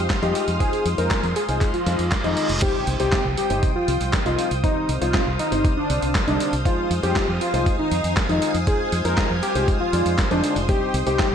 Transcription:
Already playing: C5 F5 C6 D#6
0.10 kick, snare, clap, closed hi-hat
0.22 F2 G#3 D#4 F4 G4 D#5, closed hi-hat
0.35 closed hi-hat
0.48 F2, closed hi-hat
0.60 G#3 D#4 F4 G#4 C5, kick, closed hi-hat
0.73 closed hi-hat
0.85 F2, closed hi-hat
0.98 F2 G#3 D#4 F4 A#4 C5, closed hi-hat
1.11 kick, snare, clap, closed hi-hat
1.23 F2, closed hi-hat
1.36 G#4, closed hi-hat
1.49 C2 G#3 D#4 F4 C5, closed hi-hat
1.61 kick, clap, closed hi-hat, reverse cymbal
1.74 F4, closed hi-hat
1.86 F2 G#3 D#4 F4 C5, snare, closed hi-hat
1.99 F2, closed hi-hat
2.12 kick, snare, clap, closed hi-hat
2.24 F2 G#3 D#4 F4 D#5, closed hi-hat
2.37 closed hi-hat
2.49 F1, closed hi-hat
2.62 C3 G3 C4 D#4 G4 C5 G5 D#6, kick, closed hi-hat, crash, impact
2.87 C2, closed hi-hat
3.00 C2 C3 G3 C4 D#4 G4 C5, closed hi-hat
3.12 kick, snare, clap, closed hi-hat
3.25 C2
3.38 G4, closed hi-hat
3.50 G1 C3 G3 C4 D#4 C5, closed hi-hat
3.63 kick, closed hi-hat
3.76 F4
3.88 C2, closed hi-hat
4.01 C2, closed hi-hat
4.13 kick, snare, clap, closed hi-hat
4.26 C2 C3 G3 C4 D#4 F4 D#5, closed hi-hat
4.39 closed hi-hat
4.51 C2, closed hi-hat
4.64 C3 G3 C4 D#4 C5 F5, kick, closed hi-hat
4.89 C2, closed hi-hat
5.01 C2 C3 G3 C4 D#4 F4 C5, closed hi-hat
5.14 kick, snare, clap, closed hi-hat
5.27 C2
5.39 D#4, closed hi-hat
5.52 G1 C3 G3 C4 D#4 C5, closed hi-hat
5.65 kick, closed hi-hat
5.77 D4
5.90 C2, closed hi-hat
6.02 C2, closed hi-hat
6.15 kick, snare, clap, closed hi-hat
6.28 C2 C3 G3 C4 D4 D#4 D#5, closed hi-hat
6.40 closed hi-hat
6.53 C2, closed hi-hat
6.65 G#3 D#4 F4 C5 G#5, kick, closed hi-hat
6.91 F2, closed hi-hat
7.03 F2 G#3 D#4 F4 G4 C5, closed hi-hat
7.16 kick, snare, clap, closed hi-hat
7.28 F2
7.41 F4, closed hi-hat
7.54 C2 G#3 D#4 F4 C5, closed hi-hat
7.66 kick, closed hi-hat
7.79 D#4
7.92 F2, closed hi-hat
8.04 F2, closed hi-hat
8.17 kick, snare, clap, closed hi-hat
8.29 F2 G#3 D#4 F4 D#5, closed hi-hat
8.42 closed hi-hat
8.54 F2, closed hi-hat
8.67 G#3 D#4 F4 G#4 C5, kick, closed hi-hat
8.92 F2, closed hi-hat
9.05 F2 G#3 D#4 F4 A#4 C5, closed hi-hat
9.18 kick, snare, clap, closed hi-hat
9.30 F2
9.43 G4, closed hi-hat
9.55 C2 G#3 D#4 F4 C5, closed hi-hat
9.68 kick, closed hi-hat
9.81 F4
9.93 F2 G#3 D#4 F4 D5, closed hi-hat
10.06 F2, closed hi-hat
10.18 kick, snare, clap, closed hi-hat
10.31 F2 G#3 D4 D#4 F4 C5, closed hi-hat
10.44 closed hi-hat
10.56 F1, closed hi-hat
10.69 C3 G3 C4 D#4 G4 C5 G5, kick, closed hi-hat
10.94 C2, closed hi-hat
11.07 C2 C3 G3 C4 D#4 G4 C5, closed hi-hat
11.19 kick, snare, clap, closed hi-hat

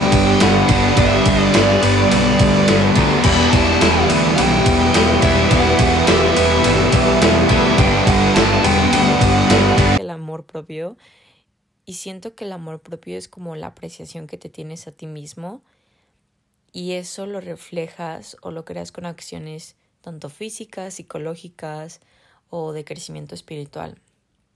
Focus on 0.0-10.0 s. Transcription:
Already playing: G2 D3 G3 B3 D4 G4 D5 G5 B5
0.12 G1 G3 B3 D4 G4, kick, ride
0.39 G1 G2 D3 G3 B3 D4 G4 F#5, snare, ride
0.44 G3
0.68 G1 G2 D3 G3 B3 D4 G4, kick, ride
0.96 G1 G2 D3 G3 B3 D4 G4 E5, kick, ride
1.00 G3
1.24 G1 G3 B3 D4 G4, kick, ride
1.43 D5
1.51 G1 G2 D3 G3 B3 D4 G4 D5, snare, ride
1.56 G3
1.82 G1 D3 G3 B3, ride
2.10 B1 G2 D3 G3 D5, ride
2.38 D2 G3 B3 D4 G4, kick, ride
2.67 G1 G2 D3 G3 B3 D4 G4, snare, ride
2.94 D2 G2 D3 F#3 G3 B3 D4 G4, kick, ride
3.23 E1 E2 B2 E3 G3 B3 E4 G4 E5 B5, kick, crash
3.27 B4
3.51 E1 E3 G3 E4 G4 A5, kick, ride
3.80 E1 E2 B2 E3 G3 E4 G4, snare, ride
4.08 D2 B2 E3 B3, ride
4.35 B1 E2 B2 E3 G3 G5, ride
4.64 E1 E3 G3 E4 G4, kick, ride
4.92 E1 E2 B2 E3 G3 B3 E4 G4, snare, ride
5.21 E1 E3 G3 B3 E4 G4 E5, kick, ride
5.49 E1 E2 B2 E3 G3 B3 E4 G4 F#5 A5, kick, ride
5.79 E1 E3 G3 E4 G4, kick, ride
6.07 E1 E2 B2 E3 G3 E4 G4 E5, snare, ride
6.11 E3
6.35 E1 B2 E3 B3, ride
6.63 G1 E2 B2 E3 G3, ride
6.92 B1 E3 G3 E4 G4, kick, ride
7.21 E1 E2 B2 E3 G3 B3 E4 G4, snare, ride
7.49 D2 E3 G3 B3 E4 G4 E5, kick, ride
7.76 G1 G2 D3 G3 B3 D4 G4 D5 F#5 G5 B5, kick, ride
7.80 G3
8.07 G1 G3 B3 D4 G4 F#5, kick, ride
8.34 G1 G2 D3 G3 B3 D4 G4 A5, snare, ride
8.62 E1 D3 G3 B3 G5, ride
8.89 D2 G2 D3 G3 G5, ride
9.02 F#5
9.19 G1 G3 B3 D4 G4, kick, ride
9.47 G1 G2 D3 G3 B3 D4 G4, ride
9.51 snare
9.76 G1 G2 D3 G3 B3 D4 G4, kick, ride

